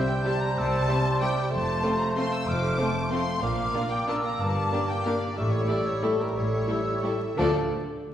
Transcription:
Already playing: harp C3 C4 C5, bassoon G3, cor anglais C5, flute G6
0.07 violin section G5, harp G5
0.23 french horn section G3 C4, viola section G3 C4, violin section E4 C5 A5, harp C5
0.40 harp G4, violin section A#5
0.57 double bass section C2, harp C3, cello section C3, violin section A5, flute E6
0.72 harp C4
0.87 french horn section G3 C4, viola section G3 C4, violin section E4 C5, harp C5, flute C6
1.06 harp G5
1.21 french horn section G3 C4, viola section G3 C4, violin section E4 C5 G5, harp C5, flute D6
1.37 harp G4
1.52 double bass section F1, cello section F2, harp F3, bassoon A3, cor anglais C5, violin section A5, flute C6
1.68 harp F4
1.83 french horn section A3 C4, viola section A3 C4, violin section F4 C5, harp C5
2.00 violin section A#5
2.16 french horn section A3 C4, viola section A3 C4, violin section F4 C5 C6, harp F5, flute A5
2.33 harp C5, violin section E6
2.47 double bass section F1, cello section F2, harp F3, violin section D6, flute F6
2.63 harp F4
2.78 french horn section A3 C4, viola section A3 C4, violin section F4 C5, flute A5
2.96 harp C6
3.10 french horn section A3 C4, viola section A3 C4, violin section F4 C5 C6, harp F5, flute C6
3.27 harp C5
3.41 double bass section A#1, cello section A#2, harp A#2, bassoon A#3, cor anglais D5, violin section F5, flute D6
3.58 harp A#3
3.74 viola section A#3 D4, french horn section A#3 D4, violin section F4 A#4, harp D5
3.90 harp F5, violin section G5
4.08 viola section A#3 D4, french horn section A#3 D4, violin section F4 A#4 A5, harp A#4, flute E6
4.24 harp D5, violin section A#5
4.39 double bass section G1, cello section G2, harp G2, violin section A5, flute D6
4.56 harp A#3
4.72 french horn section A#3 D4, viola section A#3 D4, violin section G4 A#4, harp D5
4.88 violin section G5, harp G5
5.04 viola section A#3 D4, french horn section A#3 D4, violin section G4 A#4 F5, harp A#4
5.21 violin section D5, harp D5
5.37 double bass section A1, cello section A2, harp A2, bassoon G3, violin section E5, cor anglais E5, flute C#6
5.52 harp A3, violin section C#5
5.68 viola section G3 A3, french horn section G3 E4, violin section E4 A4 D5, harp A4, flute E6
5.86 violin section C#5, harp G5
6.02 viola section G3 A3, french horn section G3 E4, violin section E4 A4, flute C#6
6.19 harp G4, violin section A#4
6.34 double bass section A1, harp A2, cello section A2, violin section C#5, flute C#6
6.51 harp A3
6.68 viola section G3 A3, french horn section G3 E4, violin section E4 A4, harp A4, flute E6
6.86 harp G5
7.03 viola section G3 A3, french horn section G3 E4, violin section E4 A4 E5, harp A4, flute C#6
7.21 harp G4
7.34 double bass section D2, harp D3 A3 D4, viola section F3 A3, bassoon F3, french horn section A3 F4, violin section D4 A4, cor anglais D5, flute A5
7.38 cello section D3, harp F4 A4 F5, violin section D5

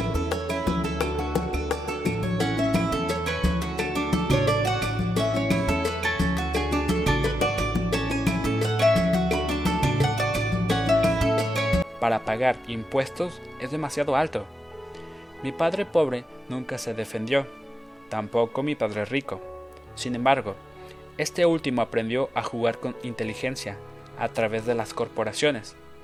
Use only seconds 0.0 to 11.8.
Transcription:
Already playing: nylon-string guitar E3 A3 C#4 E4, cuban tres E4 E5
0.14 upright bass E2, nylon-string guitar A3 C#4 E4, cuban tres A4, high bongo, high conga, maracas
0.31 cuban tres C#5, muted nylon-string guitar stroke, high bongo, high conga, maracas
0.49 nylon-string guitar A3 C#4 E4, cuban tres E4, high bongo, high conga, claves, maracas
0.66 upright bass D2, nylon-string guitar E3 A3 C#4 E4, cuban tres B4, high bongo, low bongo, high conga, maracas
0.84 cuban tres A4, high conga, maracas
1.01 nylon-string guitar D3 A3 D4 F#4, high bongo, high conga, claves, maracas
1.18 nylon-string guitar A3 D4 F#4, cuban tres F#4, high bongo, high conga
1.35 nylon-string guitar D3 A3 D4 F#4, high bongo, high conga, maracas
1.53 upright bass D2, nylon-string guitar A3 D4 F#4, cuban tres A4, high bongo, claves, maracas
1.71 cuban tres D5, muted nylon-string guitar stroke, high bongo, high conga, maracas
1.88 nylon-string guitar A3 D4 F#4, cuban tres A4, high bongo, high conga, maracas
2.05 upright bass A1, nylon-string guitar D3 A3 D4 F#4, high bongo, low bongo, high conga, claves, maracas
2.23 cuban tres C#5, high conga, maracas
2.40 nylon-string guitar E3 A3 C#4 E4, cuban tres C#4 F#5, cowbell, high conga, maracas
2.57 nylon-string guitar A3 C#4 E4, cuban tres E5, high conga, maracas
2.73 cuban tres E4, cowbell, high conga, claves, maracas
2.91 upright bass E2, nylon-string guitar A3 C#4 E4, cuban tres A4, cowbell, high conga, maracas
3.09 cuban tres C#5, muted nylon-string guitar stroke, cowbell, high conga, maracas
3.26 cuban tres C#4 B4, high conga, claves, maracas
3.43 upright bass D2, nylon-string guitar E3 A3 C#4 E4, cowbell, high conga, maracas
3.61 cuban tres F#4, cowbell, maracas
3.78 nylon-string guitar D3 A3 D4 F#4, cuban tres A4, cowbell, high conga, claves, maracas
3.95 nylon-string guitar A3 D4 F#4, cuban tres D4, high conga, maracas
4.13 cuban tres A4, cowbell, high conga, maracas
4.29 upright bass A1, nylon-string guitar A3 D4 F#4, cuban tres D4 C#5, cowbell, high conga, low conga, claves, maracas
4.46 cuban tres D5, muted nylon-string guitar stroke, cowbell, high conga, maracas
4.64 cuban tres F#4 F#5, high conga, maracas
4.81 upright bass A1, nylon-string guitar D3 A3 D4 F#4, cuban tres D5, cowbell, high conga, claves, maracas
4.99 high conga, maracas
5.16 nylon-string guitar E3 A3 C#4 E4, cuban tres C#4, cowbell, high conga, maracas
5.20 cuban tres E5
5.34 nylon-string guitar A3 C#4 E4, cuban tres C#5, high conga, maracas
5.50 cuban tres E4, cowbell, high conga, claves, maracas
5.67 upright bass E2, nylon-string guitar A3 C#4 E4, cuban tres A4, cowbell, maracas
5.85 cuban tres B4, muted nylon-string guitar stroke, cowbell, high conga, maracas
6.03 cuban tres C#4 A4, high conga, claves, maracas
6.19 upright bass D2, nylon-string guitar E3 A3 C#4 E4, cowbell, high conga, maracas
6.37 cuban tres F#4, cowbell, maracas
6.54 nylon-string guitar D3 A3 D4 F#4, cuban tres G#4, cowbell, high conga, claves, maracas
6.71 nylon-string guitar A3 D4 F#4, cuban tres D4, high conga, maracas
6.88 cuban tres A4, cowbell, high conga, maracas
7.06 upright bass A1, nylon-string guitar A3 D4 F#4, cuban tres D4 A4, cowbell, high conga, low conga, claves, maracas
7.23 cuban tres B4, muted nylon-string guitar stroke, cowbell, high conga, maracas
7.40 upright bass G#1, cuban tres F#4 D5, high bongo, high conga, maracas
7.58 upright bass A1, nylon-string guitar D3 A3 D4 F#4, cuban tres D5, cowbell, high conga, claves, maracas
7.75 low bongo, high conga, maracas
7.92 nylon-string guitar E3 A3 C#4 E4, cuban tres C#4 A5, cowbell, high conga, maracas
8.10 nylon-string guitar A3 C#4 E4, cuban tres G#5, high conga, maracas
8.27 cuban tres E4, cowbell, high conga, claves, maracas
8.44 upright bass A2, nylon-string guitar A3 C#4 E4, cuban tres A4, cowbell, high conga, maracas
8.61 cuban tres F#5, muted nylon-string guitar stroke, cowbell, high conga, maracas
8.79 cuban tres C#4 E5, high conga, claves, maracas
8.96 upright bass D2, nylon-string guitar E3 A3 C#4 E4, cowbell, high conga, maracas
9.13 cuban tres F#4, cowbell, high conga, maracas
9.31 nylon-string guitar D3 A3 D4 F#4, cuban tres B5, cowbell, claves, maracas
9.48 nylon-string guitar A3 D4 F#4, cuban tres D4 A5, high conga, maracas
9.65 cuban tres A4, cowbell, high conga, maracas
9.82 upright bass A1, nylon-string guitar A3 D4 F#4, cuban tres D4, cowbell, high conga, low conga, claves, maracas
10.00 cuban tres F#5, muted nylon-string guitar stroke, cowbell, high conga, low conga, maracas
10.17 cuban tres F#4 D5, high conga, maracas
10.34 upright bass A1, nylon-string guitar D3 A3 D4 F#4, cuban tres D5, cowbell, high conga, claves, maracas
10.52 high conga, maracas
10.69 nylon-string guitar E3 A3 C#4 E4, cuban tres C#4 F#5, cowbell, high conga, maracas
10.86 nylon-string guitar A3 C#4 E4, cuban tres E5, high conga, maracas
11.03 cuban tres E4, cowbell, high conga, claves, maracas
11.21 upright bass A2, nylon-string guitar A3 C#4 E4, cuban tres A4, cowbell, high conga, maracas
11.38 cuban tres C#5, muted nylon-string guitar stroke, cowbell, high conga, maracas
11.56 cuban tres C#4 C#5, high conga, claves, maracas
11.72 upright bass D2, nylon-string guitar E3 A3 C#4 E4, cowbell, high conga, maracas

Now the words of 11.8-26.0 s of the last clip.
para pagar impuestos es demasiado alto. Mi padre pobre nunca se defendió, tampoco mi padre rico. Sin embargo, este último aprendió a jugar con inteligencia a través de las corporaciones,